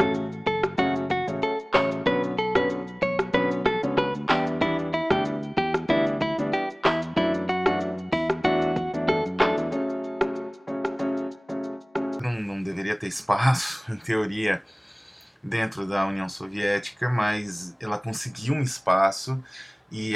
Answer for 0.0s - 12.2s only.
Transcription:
0.00 fingered electric bass A1, grand piano C#3 F#3 A3 C#4, clean electric guitar A4, kick, cross-stick, mid tom, shaker
0.14 shaker
0.32 shaker
0.46 fingered electric bass F#1, clean electric guitar A4, kick, shaker
0.63 cross-stick, shaker
0.78 fingered electric bass F#1, grand piano C#3 F#3 A3 C#4, clean electric guitar F#4, kick, shaker
0.96 shaker
1.10 clean electric guitar F#4, kick, shaker
1.27 fingered electric bass A1, grand piano C#3 F#3 A3 C#4, shaker
1.42 clean electric guitar A4, shaker
1.59 shaker
1.74 fingered electric bass A1, grand piano C#3 F#3 A3 C#4, clean electric guitar C#5, cross-stick, clap, open hi-hat, shaker
1.91 shaker
2.06 fingered electric bass B1, grand piano D3 F#3 B3 C#4, clean electric guitar B4, kick, shaker
2.24 shaker
2.38 clean electric guitar A4, shaker
2.55 grand piano D3 F#3 B3 C#4, clean electric guitar B4, cross-stick, mid tom, shaker
2.70 shaker
2.87 shaker
3.02 fingered electric bass B1, clean electric guitar C#5, kick, shaker
3.19 cross-stick, shaker
3.33 fingered electric bass B1, grand piano D3 F#3 B3 C#4, clean electric guitar B4, kick, shaker
3.51 shaker
3.65 clean electric guitar A4, kick, cross-stick, shaker
3.83 fingered electric bass C#2, grand piano D3 F#3 B3 C#4, shaker
3.97 clean electric guitar B4, kick, cross-stick, shaker
4.15 fingered electric bass D2, shaker
4.29 fingered electric bass E2, grand piano E3 G3 B3 D4, clean electric guitar G4, cross-stick, clap, open hi-hat, shaker
4.47 shaker
4.61 grand piano E3 G3 B3 D4, clean electric guitar E4, kick, shaker
4.79 shaker
4.93 clean electric guitar E4, shaker
5.10 fingered electric bass D2, grand piano E3 G3 B3 D4, clean electric guitar G4, kick, cross-stick, mid tom, shaker
5.25 shaker
5.43 shaker
5.57 fingered electric bass E2, clean electric guitar G4, kick, shaker
5.74 cross-stick, shaker
5.88 fingered electric bass D2, grand piano E3 G3 B3 D4, clean electric guitar E4, kick, shaker
6.06 shaker
6.21 clean electric guitar E4, kick, shaker
6.38 fingered electric bass D2, grand piano E3 G3 B3 D4, shaker
6.53 clean electric guitar G4, shaker
6.70 shaker
6.85 fingered electric bass E2, clean electric guitar E4, cross-stick, clap, open hi-hat, shaker
7.02 shaker
7.16 fingered electric bass F#2, grand piano E3 F#3 A3 D4, clean electric guitar E4, kick, shaker
7.34 shaker
7.49 clean electric guitar F#4, shaker
7.66 grand piano E3 F#3 A3 D4, clean electric guitar F#4, cross-stick, mid tom, shaker
7.80 shaker
7.98 shaker
8.12 fingered electric bass E2, clean electric guitar E4, kick, open hi-hat, shaker
8.30 cross-stick, shaker
8.44 fingered electric bass E2, grand piano E3 F#3 A3 D4, clean electric guitar F#4, kick, shaker
8.62 shaker
8.76 kick, shaker
8.93 fingered electric bass E2, grand piano E3 F#3 A3 D4, shaker
9.08 clean electric guitar A4, kick, cross-stick, mid tom, shaker
9.26 fingered electric bass F#2, shaker
9.40 grand piano E3 F#3 A3 D4, clean electric guitar A4, cross-stick, clap, shaker
9.58 fingered electric bass E2, shaker
9.71 grand piano C#3 F#3 A3 C#4, shaker
9.89 shaker
10.04 shaker
10.21 grand piano C#3 F#3 A3 C#4, cross-stick, shaker
10.36 shaker
10.53 shaker
10.67 grand piano C#3 F#3 A3 C#4, shaker
10.85 cross-stick, shaker
10.99 grand piano C#3 F#3 A3 C#4, shaker
11.17 shaker
11.31 shaker
11.49 grand piano C#3 F#3 A3 C#4, shaker
11.64 shaker
11.81 shaker
11.95 grand piano C#3 F#3 A3 C#4, cross-stick, shaker
12.13 shaker

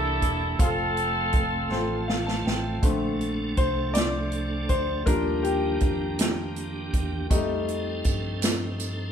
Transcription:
Already playing: fingered electric bass C2, upright piano C3 A#3 E4 A4 D5, tonewheel organ E3 A#3 D4 A4, horn section D4 E4 A4
0.22 fingered electric bass E1, kick, closed hi-hat
0.59 fingered electric bass F1, tonewheel organ F3 A3 C4 G4, upright piano C4 F4 A4 F5, horn section C4 F4 A4, kick, closed hi-hat
0.66 tonewheel organ A4
0.97 closed hi-hat
1.33 kick, closed hi-hat
1.71 fingered electric bass A1, upright piano C4 F4 A4 C5, snare
2.08 upright piano F5, snare
2.26 upright piano A5, snare
2.45 fingered electric bass A1, upright piano G5, snare
2.82 fingered electric bass A#1, upright piano D3 A3 C4, tonewheel organ F3 A3 D4 A4, kick, closed hi-hat
3.21 closed hi-hat
3.57 fingered electric bass C2, upright piano C5, kick, closed hi-hat
3.94 upright piano D5, snare, closed hi-hat
4.32 closed hi-hat
4.69 fingered electric bass D2, upright piano C5, kick, closed hi-hat
5.05 fingered electric bass D#2, tonewheel organ D#3 A#3 D4 F4, upright piano F3 G3 D4 A#4, kick, closed hi-hat
5.14 tonewheel organ G4
5.43 upright piano G4, closed hi-hat
5.80 fingered electric bass F2, kick, closed hi-hat
6.19 snare, closed hi-hat
6.56 closed hi-hat
6.93 fingered electric bass E2, kick, closed hi-hat
7.30 fingered electric bass F2, tonewheel organ F3 C4 D#4 G4, upright piano G3 A3 D#4, kick, closed hi-hat, tambourine
7.37 tonewheel organ A4
7.68 closed hi-hat
8.04 fingered electric bass G2, kick, closed hi-hat, tambourine
8.42 snare, closed hi-hat, tambourine
8.79 closed hi-hat, tambourine

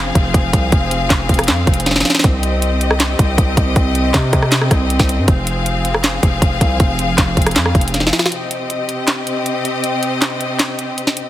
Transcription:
Already playing: 808-style bass F1, string section F3 C4 G#4 F5
0.15 808-style bass F1, kick, closed hi-hat
0.34 808-style bass F1, kick, closed hi-hat
0.53 808-style bass C2, kick, closed hi-hat
0.72 808-style bass F1, kick, closed hi-hat
0.91 closed hi-hat
1.10 808-style bass F1, kick, snare, clap, closed hi-hat
1.29 808-style bass F1, kick, closed hi-hat
1.34 closed hi-hat
1.39 cross-stick, closed hi-hat
1.44 closed hi-hat
1.48 808-style bass F2, snare, clap, closed hi-hat
1.67 808-style bass F1, kick, closed hi-hat
1.74 closed hi-hat
1.80 closed hi-hat
1.86 snare, closed hi-hat
1.91 snare
1.96 snare
2.00 snare
2.05 snare, open hi-hat
2.10 snare
2.15 snare
2.19 snare
2.24 808-style bass C2, string section C3 G4 D#5, kick, closed hi-hat
2.43 closed hi-hat
2.62 closed hi-hat
2.81 closed hi-hat
2.91 cross-stick
3.00 snare, clap, closed hi-hat
3.19 808-style bass C2, kick, closed hi-hat
3.38 808-style bass C2, kick, closed hi-hat
3.57 808-style bass C2, kick, closed hi-hat
3.76 808-style bass C2, kick, closed hi-hat
3.95 closed hi-hat
4.14 808-style bass C3, kick, snare, clap, closed hi-hat
4.33 808-style bass C3, kick, cross-stick, closed hi-hat
4.42 cross-stick
4.52 snare, clap, closed hi-hat
4.61 cross-stick
4.71 808-style bass C2, kick, cross-stick, closed hi-hat
4.90 closed hi-hat
4.99 808-style bass C2, kick, snare
5.09 closed hi-hat
5.18 808-style bass G2
5.28 808-style bass F1, string section F3 G#4 F5, kick, closed hi-hat
5.47 closed hi-hat
5.66 closed hi-hat
5.85 closed hi-hat
5.94 cross-stick
6.04 snare, clap, closed hi-hat
6.23 808-style bass F1, kick, closed hi-hat
6.42 808-style bass F1, kick, closed hi-hat
6.61 808-style bass C2, kick, closed hi-hat
6.80 808-style bass F1, kick, closed hi-hat
6.99 closed hi-hat
7.18 808-style bass F1, kick, snare, clap, closed hi-hat
7.37 808-style bass F1, kick, closed hi-hat
7.42 closed hi-hat
7.46 cross-stick, closed hi-hat
7.51 closed hi-hat
7.56 808-style bass F2, snare, clap, closed hi-hat
7.66 cross-stick
7.75 808-style bass F1, kick, closed hi-hat
7.81 closed hi-hat
7.88 closed hi-hat
7.94 snare, closed hi-hat
8.00 snare
8.07 snare
8.13 snare, open hi-hat
8.19 snare
8.26 snare
8.32 string section C3 C4 G4 D#5, closed hi-hat
8.51 closed hi-hat
8.70 closed hi-hat
8.89 closed hi-hat
9.07 snare, clap, closed hi-hat
9.27 closed hi-hat
9.46 closed hi-hat
9.65 closed hi-hat
9.84 closed hi-hat
10.03 closed hi-hat
10.22 snare, clap, closed hi-hat
10.41 closed hi-hat
10.59 snare, clap, closed hi-hat
10.79 closed hi-hat
10.98 closed hi-hat
11.07 snare
11.17 closed hi-hat

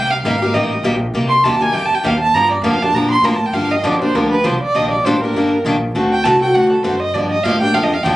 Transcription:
Already playing: upright bass C2, steel-string acoustic guitar C3 G3 A#3 D#4 G4, violin G5
0.11 violin F5
0.24 upright bass G#1, steel-string acoustic guitar C3 G3 A#3 D#4 G4, violin F5
0.42 steel-string acoustic guitar A#3 D#4 G4
0.53 upright bass A1, steel-string acoustic guitar C3 G3 A#3 D#4 G4, violin D#5
0.83 upright bass A#1, steel-string acoustic guitar C3 G3 A#3 D#4 G4
1.14 upright bass C2, steel-string acoustic guitar C3 G3 A#3 D#4 G4
1.29 violin C6
1.44 upright bass D#2, steel-string acoustic guitar C3 G3 A#3 D#4 G4, violin A5
1.60 steel-string acoustic guitar A#3 D#4 G4, violin G#5
1.73 upright bass F2, steel-string acoustic guitar C3 G3 A#3 D#4 G4, violin G5
1.85 violin A5
1.91 muted upright bass stroke
1.95 violin G5
2.04 upright bass D#2, steel-string acoustic guitar C3 G3 A#3 D#4 G4, violin F5
2.20 violin A5
2.33 upright bass G2, steel-string acoustic guitar D3 F3 A#3 D4 G4, violin A#5
2.52 violin D5
2.62 upright bass F2, steel-string acoustic guitar D3 F3 A#3 D4 G4, violin F5
2.82 steel-string acoustic guitar A#3 D4 G4, violin A5
2.93 upright bass A#2, steel-string acoustic guitar D3 F3 A#3 D4 G4, violin A#5
3.11 violin C6
3.22 upright bass A2, steel-string acoustic guitar D3 F3 A#3 D4 G4, violin A#5
3.36 violin A5
3.46 violin G5
3.52 upright bass G2, steel-string acoustic guitar D3 F3 A#3 D4 G4, violin F5
3.72 violin D#5
3.82 upright bass F2, steel-string acoustic guitar D3 F3 A#3 D4 G4, violin D5
4.02 steel-string acoustic guitar A#3 D4 G4, violin C5
4.14 upright bass D2, steel-string acoustic guitar D3 F3 A#3 D4 G4, violin A#4
4.32 violin B4
4.44 upright bass C2, steel-string acoustic guitar D3 F3 A#3 D4 G4, violin C5
4.63 violin D5, muted upright bass stroke
4.75 upright bass A#1, steel-string acoustic guitar D#3 G3 A#3 D4 G4, violin D#5
4.91 violin D5
5.04 upright bass A1, steel-string acoustic guitar D#3 G3 A#3 D4 G4, violin C5
5.21 steel-string acoustic guitar D4 G4, violin A#4
5.25 steel-string acoustic guitar A#3
5.34 upright bass G1, steel-string acoustic guitar D#3 G3 A#3 D4 G4
5.65 upright bass A#1, steel-string acoustic guitar D#3 G3 A#3 D4 G4
5.95 upright bass D2, steel-string acoustic guitar D3 A3 C4 F#4 A4
6.12 violin G5
6.24 upright bass C2, steel-string acoustic guitar D3 A3 C4 F#4 A4, violin A5
6.41 steel-string acoustic guitar C4 F#4 A4, violin G5
6.53 upright bass D2, steel-string acoustic guitar D3 A3 C4 F#4 A4, violin F#5
6.73 violin A4
6.83 upright bass F#2, steel-string acoustic guitar D3 A3 C4 F#4 A4, violin C5
7.00 violin D#5
7.13 upright bass G2, steel-string acoustic guitar D3 F3 A#3 D4 G4, violin D5
7.32 violin D#5
7.43 upright bass A2, steel-string acoustic guitar D3 F3 A#3 D4 G4, violin F5
7.61 steel-string acoustic guitar A#3 D4 G4, violin G5
7.74 upright bass F2, steel-string acoustic guitar D3 F3 A#3 D4 G4, violin F5
7.83 violin D#5
7.94 violin F5
8.03 upright bass D#2, steel-string acoustic guitar D3 F3 A#3 D4 G4, violin G5

